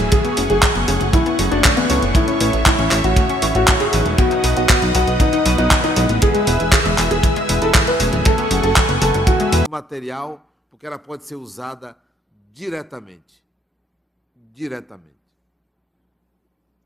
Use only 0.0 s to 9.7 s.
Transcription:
Already playing: F#3 A3 C#4 G#4 G#5
0.12 F#3 A3 G#4 F#5 C#6, kick, closed hi-hat
0.25 B3, closed hi-hat
0.37 F#1 C#3 F#3 A3 C#4 G#4, open hi-hat
0.50 F#1 F#3 G#4, closed hi-hat
0.63 F#3, kick, clap, closed hi-hat
0.75 F#1 B3, closed hi-hat
0.88 F#1 C#3 F#3 A3 C#4 G#4, open hi-hat
1.01 F#1 F#3, closed hi-hat
1.13 F#3 E4, kick, closed hi-hat
1.26 B3, closed hi-hat
1.39 F#1 C#3 F#3 A3 C#4 G#4, open hi-hat
1.51 F#1 F#3 A3 C#4 D4 F#4 G#4, closed hi-hat
1.64 C#4, kick, clap, closed hi-hat
1.77 E3 B3, closed hi-hat
1.90 C#2 A2 F#3 A3 C#4 E4 C#5, open hi-hat
2.02 F#1 F#3, closed hi-hat
2.15 A3 E4 C#5 E5, kick, closed hi-hat
2.28 C#4, closed hi-hat
2.40 A1 A2 E3 A3 C#4 E4 C#5, open hi-hat
2.53 A1 A3, closed hi-hat
2.66 A3 E4, kick, clap, closed hi-hat
2.79 A1 C#4, closed hi-hat
2.91 A1 A2 E3 A3 C#4 E4 C#5, clap, open hi-hat
3.04 A1 A3 F#4, closed hi-hat
3.16 A3, kick, closed hi-hat
3.29 C#4, closed hi-hat
3.42 A1 A2 E3 A3 C#4 E4 C#5, open hi-hat
3.55 A1 A2 A3 C#4 E4 F#4 C#5, closed hi-hat
3.68 A3, kick, clap, closed hi-hat
3.80 C#4 G#4, closed hi-hat
3.93 A1 B2 E3 F#3 B3 D#4 B4, open hi-hat
4.06 E1 A3, closed hi-hat
4.18 B3 F#4 B4 D#5 F#5 D#6, kick, closed hi-hat
4.31 D#4, closed hi-hat
4.44 B1 B2 F#3 B3 D#4 B4, open hi-hat
4.57 B1 B3 F#4, closed hi-hat
4.69 B3, kick, clap, closed hi-hat
4.82 B1 D#4, closed hi-hat
4.95 B1 B2 F#3 B3 D#4 F#4 B4, open hi-hat
5.07 B1 B3, closed hi-hat
5.20 B3 D#4, kick, closed hi-hat
5.33 D#4, closed hi-hat
5.46 B1 B2 F#3 B3 D#4 B4, open hi-hat
5.58 B1 B2 F#3 B3 D#4 B4, closed hi-hat
5.71 B3, kick, clap, closed hi-hat
5.84 D#4, closed hi-hat
5.96 B1 F#3 G#3 B3 E4 B4, open hi-hat
6.09 A1 B3, closed hi-hat
6.22 E3 G#4 E5 G#5 E6, kick, closed hi-hat
6.35 G#3, closed hi-hat
6.47 E1 B2 G#3 B3 E4 B4, open hi-hat
6.60 E1 E3, closed hi-hat
6.72 E3 G#4, kick, clap, closed hi-hat
6.85 E1 G#3, closed hi-hat
6.98 E1 B2 G#3 B3 E4 B4, clap, open hi-hat
7.11 E1 E3 G#4, closed hi-hat
7.23 E3, kick, closed hi-hat
7.36 G#3, closed hi-hat
7.49 E1 B2 G#3 B3 E4 B4, open hi-hat
7.62 E1 E3 G#3 B3 E4 A4 B4, closed hi-hat
7.75 E3, kick, clap, closed hi-hat
7.87 G#3 B4, closed hi-hat
8.00 E1 B2 F#3 A3 C#4 G#4, open hi-hat
8.13 D1 E3, closed hi-hat
8.25 F#3 A4 F#5 C#6, kick, closed hi-hat
8.38 B3, closed hi-hat
8.51 F#1 C#3 F#3 A3 C#4 G#4, open hi-hat
8.63 F#1 F#3 A4, closed hi-hat
8.76 F#3, kick, clap, closed hi-hat
8.89 F#1 B3, closed hi-hat
9.02 F#1 C#3 G#3 B3 E4 A4 B4, open hi-hat
9.14 F#1 F#3, closed hi-hat
9.27 E3 F#4 B4 E5 E6, kick, closed hi-hat
9.40 G#3, closed hi-hat
9.52 E2 B2 G#3 B3 E4 B4, open hi-hat

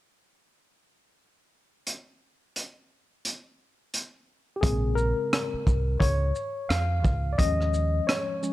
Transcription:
1.87 closed hi-hat
2.56 closed hi-hat
3.25 closed hi-hat
3.94 closed hi-hat
4.56 G4
4.61 A#1 C#3 G#3 C4 G#4, kick, closed hi-hat
4.95 A#4, shaker
5.33 cross-stick, closed hi-hat
5.54 muted fingered electric bass stroke
5.67 C2, kick, shaker
6.00 C#2 C#5, kick, closed hi-hat
6.35 shaker
6.69 F2 F5, cross-stick, closed hi-hat
7.04 C#2, kick, shaker
7.33 D5
7.38 D#2 F3 G#3 C#4 D#5, kick, closed hi-hat
7.61 cross-stick
7.74 shaker
8.07 C#5, cross-stick, closed hi-hat
8.42 F3 G#3 C#4, shaker

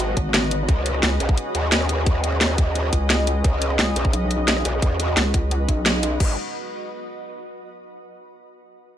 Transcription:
Already playing: G#1 G#3 D#4 F#4 B4 D#5
0.17 G#1, kick, closed hi-hat
0.34 snare, closed hi-hat
0.51 closed hi-hat
0.69 C#2 C#4 G#4 D#5, kick, closed hi-hat
0.86 closed hi-hat
0.94 cross-stick
1.03 C#2, snare, closed hi-hat
1.20 B1, closed hi-hat
1.29 kick
1.38 closed hi-hat
1.55 D#2, closed hi-hat
1.72 snare, closed hi-hat
1.81 cross-stick
1.89 closed hi-hat
2.06 kick, closed hi-hat
2.24 closed hi-hat
2.32 cross-stick
2.41 snare, closed hi-hat
2.58 kick, closed hi-hat
2.75 closed hi-hat
2.93 C#2, kick, closed hi-hat
3.10 snare, closed hi-hat
3.27 closed hi-hat
3.44 C#2, kick, closed hi-hat
3.62 closed hi-hat
3.70 cross-stick
3.79 C#2, snare, closed hi-hat
3.96 B1, closed hi-hat
4.05 kick
4.13 B1, closed hi-hat
4.31 closed hi-hat
4.48 snare, closed hi-hat
4.57 cross-stick
4.65 B1, closed hi-hat
4.82 E2, kick, closed hi-hat
5.00 closed hi-hat
5.08 cross-stick
5.17 C#2, snare, closed hi-hat
5.34 kick, closed hi-hat
5.51 closed hi-hat
5.69 B1, kick, closed hi-hat
5.86 snare, closed hi-hat
6.03 closed hi-hat
6.20 G#1 G#3 D#4 F#4 G#4, kick, crash
6.25 B4
6.31 D#5

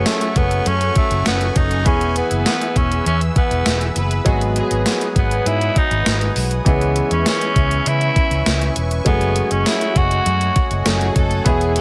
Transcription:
Already playing: F#3 A3 C#4 G#4 A4 F#5 G#5 C#6
0.06 A3, snare, closed hi-hat, tambourine
0.21 closed hi-hat
0.36 F#1 B3, kick, closed hi-hat
0.51 closed hi-hat
0.66 F#2 C#4, closed hi-hat
0.81 closed hi-hat
0.96 A3, kick, closed hi-hat
1.11 F#1, closed hi-hat
1.26 F#1 B3, snare, closed hi-hat, tambourine
1.41 closed hi-hat
1.56 F#1 D#4, kick, closed hi-hat
1.71 closed hi-hat
1.84 E1 E3 B3 C#4 E4 G#4 B4 E5 E6, kick, closed hi-hat
2.01 closed hi-hat
2.16 B3, closed hi-hat
2.31 F#1, closed hi-hat
2.46 B3, snare, closed hi-hat, tambourine
2.62 closed hi-hat
2.76 E1 C#4, kick, closed hi-hat
2.92 closed hi-hat
3.06 E2 C#4, closed hi-hat
3.21 closed hi-hat
3.36 B3, kick, closed hi-hat
3.51 E1, closed hi-hat
3.66 E1, snare, closed hi-hat, tambourine
3.81 closed hi-hat
3.96 F#1 B4, closed hi-hat
4.11 closed hi-hat
4.25 G#1 F#3 G#3 B3 F#4 G#4 B4 D#5 F#5 G#5 D#6, kick, closed hi-hat
4.41 closed hi-hat
4.56 G#4, closed hi-hat
4.71 G#1, closed hi-hat
4.86 snare, closed hi-hat, tambourine
5.01 closed hi-hat
5.16 G#1 B3, kick, closed hi-hat
5.31 closed hi-hat
5.46 G#2 E4, closed hi-hat
5.61 closed hi-hat
5.76 D#4, kick, closed hi-hat
5.91 G#1, closed hi-hat
6.06 G#1, snare, closed hi-hat, tambourine
6.21 closed hi-hat
6.36 B1, open hi-hat
6.51 closed hi-hat
6.65 C#2 E3 G#3 B3 C#4 G#4 B4 E5 G#5 C#6, kick, closed hi-hat
6.81 closed hi-hat
6.96 closed hi-hat
7.11 E2 C#4, closed hi-hat
7.26 C#4, snare, closed hi-hat, tambourine
7.41 closed hi-hat
7.56 C#2, kick, closed hi-hat
7.71 closed hi-hat
7.86 C#3 E4, closed hi-hat
8.01 closed hi-hat
8.16 kick, closed hi-hat
8.31 C#2, closed hi-hat
8.46 C#2, snare, closed hi-hat, tambourine
8.61 closed hi-hat
8.76 E1, closed hi-hat
8.91 closed hi-hat
9.05 F#1 F#3 G#3 A3 B3 C#4 F#4 G#4 D#5 F#5 G#5, kick, closed hi-hat
9.21 closed hi-hat
9.36 closed hi-hat
9.51 F#1 C#4, closed hi-hat
9.66 E4, snare, closed hi-hat, tambourine
9.81 closed hi-hat
9.96 F#1 F#4, kick, closed hi-hat
10.11 closed hi-hat
10.26 F#2, closed hi-hat
10.41 closed hi-hat
10.56 kick, closed hi-hat
10.71 F#1, closed hi-hat
10.85 F#1 F#3 A3 C#4 G#4 G#5, snare, closed hi-hat, tambourine
11.01 closed hi-hat
11.16 F#1 A4, kick, closed hi-hat
11.31 closed hi-hat
11.45 E1 G#3 B3 E4 G#4 B4 C#5 E5 E6, kick, closed hi-hat
11.61 closed hi-hat
11.76 G#4, closed hi-hat

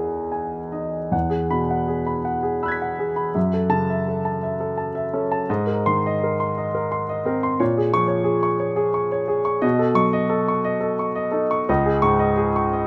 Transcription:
Already playing: E2 D#4 G#4 A#4 G#5
0.32 G#5
0.72 D#4 D#5
1.12 E2 F#5
1.30 G#4
1.51 B2 B5
1.71 F#5
1.88 G#4
2.06 B5
2.25 F#5
2.43 G#4
2.63 B5 E6 F#6
2.68 G#6 B6
2.82 F#5
2.99 G#4
3.16 B5
3.35 F#2 E5
3.53 A4
3.69 C#3 A5
3.90 E5
4.08 A4
4.25 A5
4.43 E5
4.60 A4
4.78 A5
4.95 E5
5.13 C#4 A4
5.32 A5
5.49 G#2 D#5
5.67 A#4
5.86 D#3 C6
6.06 D#5
6.24 A#4
6.40 C6
6.58 D#5
6.75 A#4
6.92 C6
7.09 D#5
7.25 C4 A#4
7.43 C6
7.60 A#2 C#5
7.77 G#4
7.93 F3 C#6
8.08 C#5
8.24 G#4
8.43 C#6
8.59 C#5
8.76 G#4
8.94 C#6
9.12 C#5
9.28 G#4
9.45 C#6
9.62 B2 D#5
9.79 A4
9.95 F#3 C#6
10.13 D#5
10.29 A4
10.48 C#6
10.64 D#5
10.80 A4
10.99 C#6
11.15 D#5
11.31 D#4 A4
11.51 C#6
11.69 C#2 D#5
11.86 G#4
12.02 G#2 C#6
12.19 D#5
12.37 G#4
12.56 C#6
12.73 D#5

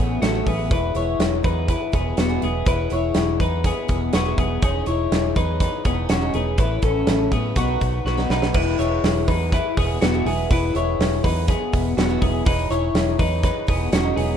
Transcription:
Already playing: A3 B3 C#4 G#4
0.00 A1 B3 C#4 E4 A4 B4
0.22 A1 A3 C#4 F#4 A4 B4, snare, closed hi-hat
0.34 A2 A3 B3 C#4 E4
0.46 A1 B3 C#4 G#4 A4 B4, kick, open hi-hat
0.71 E1 G#3 B3 E4 G#4 B4, kick, closed hi-hat
0.94 E1 G#3 B3 E4 G#4 B4 C#5, closed hi-hat
1.19 E1 E4 G#4 B4, snare, closed hi-hat
1.43 E2 G#3 B3 D#4 E4 G#4 B4 C#5, kick, closed hi-hat
1.68 E4 G#4 B4, kick, closed hi-hat
1.92 E1 G#3 B3 E4 G#4 B4, kick, closed hi-hat
2.17 E1 B3 E4 F#4 G#4 B4, snare, closed hi-hat
2.29 E2 E3 G#3 B3 E4 G#4
2.42 E1 B3 E4 G#4 B4, closed hi-hat
2.65 E1 G#3 B3 E4 G#4 B4, kick, closed hi-hat
2.90 E1 G#3 B3 E4 G#4 B4 C#5, closed hi-hat
3.14 E1 E4 G#4 B4, snare, closed hi-hat
3.40 E2 G#3 B3 D#4 E4 G#4 B4, kick, closed hi-hat
3.64 B3 E4 G#4 B4, kick, snare, closed hi-hat
3.88 E1 G#3 B3 E4 G#4 B4, kick, closed hi-hat
4.13 E1 B3 E4 F#4 G#4 B4, snare, closed hi-hat
4.25 E2 E3 G#3 B3 E4 G#4
4.38 E1 B3 E4 G#4 B4, kick, closed hi-hat
4.62 E1 G#3 C#4 D#4 E4 G#4 C#5, kick, closed hi-hat
4.86 E1 G#3 C#4 D#4 E4 G#4 C#5, closed hi-hat
5.11 E1 D#4 E4 C#5, snare, closed hi-hat
5.36 E2 G#3 C#4 D#4 E4 G#4 B4 C#5, kick, closed hi-hat
5.60 D#4 E4 B4 C#5, kick, snare, closed hi-hat
5.85 E1 G#3 B3 C#4 D#4 E4 G#4 C#5, kick, closed hi-hat
6.09 E1 C#4 D#4 E4 F#4 C#5, snare, closed hi-hat
6.21 E2 E3 G#3 C#4 D#4 G#4
6.34 E1 B3 D#4 E4 G#4 C#5, closed hi-hat
6.58 A1 A3 B3 C#4 E4 A4 B4, kick, closed hi-hat
6.82 A1 A3 B3 C#4 E4 A4 B4, kick, closed hi-hat
7.07 A1 C#4 A4 B4, snare, closed hi-hat
7.32 A2 A3 B3 C#4 E4 G#4 A4, kick, closed hi-hat
7.56 B1 B2 D#3 F#3 B3 D#4 F#4 B4, kick, closed hi-hat
7.80 B1 F#3 B3 D#4 F#4 B4, kick, closed hi-hat
8.05 B1 B3 D#4 F#4 B4, snare
8.17 B2 D#3 F#3 B3 D#4 B4, snare
8.30 B1 D#4 F#4 B4, snare
8.42 snare
8.54 E1 G#3 B3 E4 G#4 B4, kick, crash
8.78 E1 G#3 B3 E4 G#4 B4 C#5, hi-hat pedal, open hi-hat
9.04 E1 E4 G#4 B4, snare, hi-hat pedal, open hi-hat
9.28 E2 G#3 B3 D#4 E4 G#4 B4, kick, hi-hat pedal, open hi-hat
9.52 E4 G#4 B4, kick, snare, hi-hat pedal, open hi-hat
9.76 E1 G#3 B3 E4 G#4 B4, kick, hi-hat pedal, open hi-hat
10.00 E1 B3 E4 F#4 G#4 B4, snare, hi-hat pedal, open hi-hat
10.14 E2 E3 G#3 B3 E4 G#4
10.25 E1 B3 E4 G#4 B4, hi-hat pedal, open hi-hat
10.50 E1 G#3 B3 E4 G#4 B4, kick, hi-hat pedal, open hi-hat
10.73 E1 G#3 B3 E4 G#4 B4 C#5, hi-hat pedal, open hi-hat
10.99 E1 E4 G#4 B4, snare, hi-hat pedal, open hi-hat
11.24 E2 G#3 B3 D#4 E4 G#4 B4, kick, hi-hat pedal, open hi-hat
11.48 B3 E4 G#4 B4, kick, snare, hi-hat pedal, open hi-hat
11.73 E1 G#3 B3 E4 G#4 B4, kick, hi-hat pedal, open hi-hat
11.97 E1 B3 E4 F#4 G#4 C#5 F#5, snare, hi-hat pedal, open hi-hat
12.09 E2 E3 G#3 B3 E4 G#4
12.21 E1 B3 E4 G#4 B4 G#5, kick, hi-hat pedal, open hi-hat
12.45 E1 G#3 C#4 D#4 E4 G#4 B4 C#5, kick, hi-hat pedal, open hi-hat
12.70 E1 G#3 C#4 D#4 E4 G#4 C#5, hi-hat pedal, open hi-hat
12.94 E1 D#4 E4 C#5, snare, hi-hat pedal, open hi-hat
13.19 E2 G#3 C#4 D#4 E4 G#4 B4 C#5, kick, hi-hat pedal, open hi-hat
13.43 D#4 E4 B4 C#5, kick, snare, hi-hat pedal, open hi-hat
13.67 E1 G#3 B3 C#4 D#4 E4 G#4 C#5, kick, hi-hat pedal, open hi-hat
13.92 E1 C#4 D#4 E4 F#4 C#5, snare, hi-hat pedal, open hi-hat
14.03 E2 E3 G#3 C#4 D#4 G#4
14.16 E1 B3 D#4 E4 G#4 C#5, hi-hat pedal, open hi-hat

